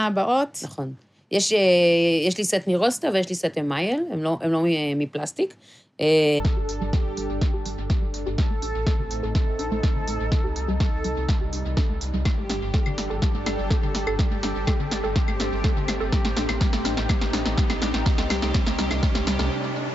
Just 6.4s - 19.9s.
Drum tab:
HH |--o---o---o---o-|--o---o---o---o-|--o---o---o---o-|--o---o---o---o-|
CL |----------------|----------------|----------------|x----x----x----x|
SD |o---o---o---o---|o---o---o---o---|o---o---o---o---|o-o-o-o-o-o-o-o-|
BD |o---o---o---o---|o---o---o---o---|o---o---o---o---|o---o---o---o---|

HH |--o---o---o---o-|--o---o---o---o-|--o---o---o-----|
CL |----x----x----x-|---x----x----x--|--x----x--------|
SD |o-o-o-o-o-o-o-o-|oooooooooooooooo|oooooooooooo----|
BD |o---o---o---o---|o---o---o---o---|o---o---o-------|